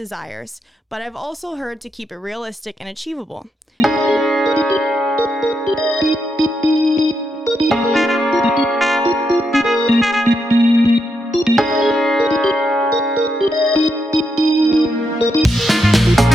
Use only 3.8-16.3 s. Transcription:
3.84 C#4 D#4 G#4
3.97 D#5
4.08 G#4
4.46 A#4
4.56 D#4
4.70 G4
5.18 A#4
5.42 A#4
5.67 G4
5.78 D#5
6.02 D#4
6.39 D#4
6.63 D#4
6.98 D#4
7.47 A#4
7.60 D#4
7.71 A#3 C#4 G#4
7.84 A#4
7.95 D#4 F4
8.08 F4
8.33 F4
8.44 A#3
8.57 C#4
8.81 F4
9.05 F4
9.30 F4
9.54 C#4 G#4
9.64 G#4 A#4
9.89 A#3
10.02 G#4
10.13 G#4
10.26 A#3
10.51 A#3
10.85 A#3
11.34 F4
11.47 A#3
11.58 C#4 D#4 G#4
11.71 D#5
11.82 G#4
12.20 A#4
12.31 D#4
12.44 G4
12.92 A#4
13.17 A#4
13.41 G4
13.52 D#5
13.76 D#4
14.13 D#4
14.38 D#4
14.49 swell
14.73 D#4
15.21 A#4
15.35 D#4
15.45 A#1 A#3, kick, closed hi-hat, crash, downlifter
15.59 A#4
15.69 D#4 F4, snare, closed hi-hat
15.83 G#2 F4
15.94 A#1, snare, closed hi-hat
16.07 F4
16.18 A#1 A#3 C#4 G#4, closed hi-hat
16.31 C#4 D#4, closed hi-hat

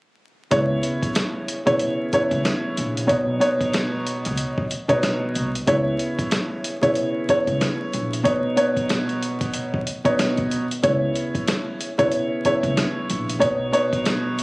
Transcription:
0.50 C#2 C#3 B3 E4 C#5, kick, closed hi-hat
0.83 closed hi-hat
1.03 kick, closed hi-hat
1.15 cross-stick, snare, closed hi-hat
1.48 closed hi-hat
1.66 B1 C#3 B3 E4 C#5, kick, closed hi-hat
1.79 closed hi-hat
2.13 C#3 B3 E4 C#5, kick, closed hi-hat
2.31 C#2, kick, closed hi-hat
2.45 cross-stick, snare, closed hi-hat
2.77 A#1, closed hi-hat
2.97 closed hi-hat
3.07 B1 B2 B3 D#4 C#5, kick, closed hi-hat
3.40 B2 B3 D#4 C#5, closed hi-hat
3.61 kick, closed hi-hat
3.73 cross-stick, snare, closed hi-hat
4.07 closed hi-hat
4.25 C#2, closed hi-hat
4.37 closed hi-hat
4.58 kick
4.71 closed hi-hat
4.88 B1 B2 B3 D#4 C#5, kick, closed hi-hat
5.03 cross-stick, snare, closed hi-hat
5.35 C2, closed hi-hat
5.55 closed hi-hat
5.67 C#2 C#3 B3 E4 C#5, kick, closed hi-hat
5.99 closed hi-hat
6.19 kick, closed hi-hat
6.31 cross-stick, snare, closed hi-hat
6.64 closed hi-hat
6.82 B1 C#3 B3 E4 C#5, kick, closed hi-hat
6.95 closed hi-hat
7.29 C#3 B3 E4 C#5, kick, closed hi-hat
7.47 C#2, kick, closed hi-hat
7.61 cross-stick, snare, closed hi-hat
7.93 A#1, closed hi-hat
8.13 closed hi-hat
8.23 B2 B3 D#4 C#5, kick, closed hi-hat
8.56 B2 B3 D#4 C#5, closed hi-hat
8.77 kick, closed hi-hat
8.89 cross-stick, snare, closed hi-hat
9.09 closed hi-hat
9.22 closed hi-hat
9.41 kick, closed hi-hat
9.53 closed hi-hat
9.74 kick
9.87 closed hi-hat
10.04 B2 B3 D#4 C#5, kick, closed hi-hat
10.19 cross-stick, snare, closed hi-hat
10.37 kick, closed hi-hat
10.51 closed hi-hat
10.71 closed hi-hat
10.83 C#2 C#3 B3 E4 C#5, kick, closed hi-hat
11.15 closed hi-hat
11.35 kick, closed hi-hat
11.47 cross-stick, snare, closed hi-hat
11.81 closed hi-hat
11.98 B1 C#3 B3 E4 C#5, kick, closed hi-hat
12.12 closed hi-hat
12.45 C#3 B3 E4 C#5, kick, closed hi-hat
12.63 C#2, kick, closed hi-hat
12.77 cross-stick, snare, closed hi-hat
13.10 A#1, closed hi-hat
13.29 closed hi-hat
13.39 B1 B2 B3 D#4 C#5, kick, closed hi-hat
13.72 B2 B3 D#4 C#5, closed hi-hat
13.93 kick, closed hi-hat
14.06 cross-stick, snare, closed hi-hat
14.39 closed hi-hat

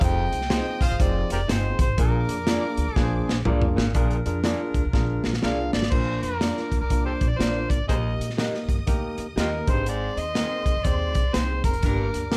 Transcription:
0.00 F1 F2 C4 D#4 F4 G#4 C5 D#5 D#6, kick, closed hi-hat
0.04 G5
0.32 C2, closed hi-hat
0.41 snare
0.49 C4 D#4 F4 G#4 C5, snare, closed hi-hat
0.81 G#1 F4 G#4 C5 F5, kick, closed hi-hat
0.90 G1
1.00 F1 C4 D#4 F4 G#4 C5 D5, kick, closed hi-hat
1.30 F1 G4 A#4 D5, closed hi-hat
1.48 G1 C4 D#4 F4 G#4 C5, snare, closed hi-hat
1.79 G#1 C5, kick, closed hi-hat
1.98 A#1 A#2 A#3 D4 F4 G#4 A#4 D5 D6, kick, closed hi-hat
2.29 F2, closed hi-hat
2.47 A#3 D4 F4 G#4 A#4 D5, snare, closed hi-hat
2.77 D2, closed hi-hat
2.87 C2
2.96 A#1 A#3 D4 F4 G#4 B4, kick, snare
3.04 C5
3.27 A#1, snare
3.45 C2 A#3 D4 F4 G#4 A#4 D5, mid tom
3.62 floor tom
3.76 G#1 A#2, snare
3.94 A#1 A#2 D4 F4 G#4 A#4, kick, closed hi-hat
4.11 closed hi-hat
4.26 F2 D4 F4 G#4 A#4, closed hi-hat
4.44 D4 F4 G#4 A#4 D5, snare, closed hi-hat
4.74 D2, kick, closed hi-hat
4.85 C2
4.93 A#1 D4 F4 G#4 A#4, kick, snare
5.24 A#1, snare
5.33 snare
5.42 C2 D4 F4 G#4 A#4 D5 F5, snare
5.73 G#1 D5, snare
5.82 snare
5.91 A#1 A#2 A#3 D4 F4 A#4 C5 D5 D6, kick, crash
6.23 F2 A#4, closed hi-hat
6.41 A#3 D4 F4 A#4 D5, snare, closed hi-hat
6.57 snare
6.72 D2, kick, closed hi-hat
6.81 C2 A#4
6.90 A#3 D4 F4 A#4, kick, closed hi-hat
7.05 G4 A4 C5
7.21 A#1, kick, closed hi-hat
7.29 D5
7.38 A#1 A#3 D4 F4 A#4 C5 D5, snare, closed hi-hat
7.70 G#1 D5, kick, closed hi-hat
7.88 A#1 D#2 A#3 D#4 G4 G#4 A#4 C5 D#5 D#6, kick, closed hi-hat
8.21 closed hi-hat
8.30 snare
8.37 A#3 D#4 G4 A#4 D#5, snare, closed hi-hat
8.54 snare
8.69 G2, kick, closed hi-hat
8.78 D#2
8.87 D2 A#3 D#4 G4 A#4, kick, closed hi-hat
9.18 D2, closed hi-hat
9.36 D#2 A#3 D#4 F4 G4 A#4 D#5, snare, closed hi-hat
9.67 G#1 G2 C4 D#4 G#4 C5 C6, kick, closed hi-hat
9.71 C5
9.86 G#2 D5, closed hi-hat
10.17 D#2 D#5, closed hi-hat
10.35 C4 D#4 G#4 A#4 C5, snare, closed hi-hat
10.66 G#2, kick, closed hi-hat
10.76 F2
10.84 D#2 C4 D#4 G#4 C5 D5, kick, closed hi-hat
11.15 C2, kick, closed hi-hat
11.33 C2 C4 D#4 G#4 C5, snare, closed hi-hat
11.64 F1 A#4, kick, closed hi-hat
11.73 closed hi-hat
11.83 G1 G2 A#3 D4 G4 A#4 D5 D6, kick, closed hi-hat
12.14 D2, closed hi-hat
12.31 A#3 D4 G4 A#4, snare, closed hi-hat

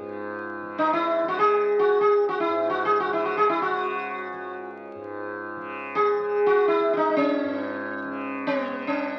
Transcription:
Already playing: C#2 C#3
0.00 G#2
0.62 C#3
0.78 D#4
0.93 E4
1.23 C#3
1.28 F#4
1.39 G#4
1.79 F#4
1.86 C#2
2.01 G#4
2.29 F#4
2.40 E4
2.47 G#2
2.70 F#4
2.85 G#4
3.00 F#4
3.08 C#3
3.13 E4
3.25 F#4
3.37 G#4
3.49 E4
3.62 F#4
3.70 C#3
4.32 C#2
4.94 G#2
5.56 C#3
5.95 G#4
6.18 C#3
6.46 F#4
6.68 E4
6.79 C#2
6.93 D#4 E4
7.10 D#4
7.17 C#4
7.43 G#2
8.04 C#3
8.47 B3
8.68 C#3
8.87 C#4

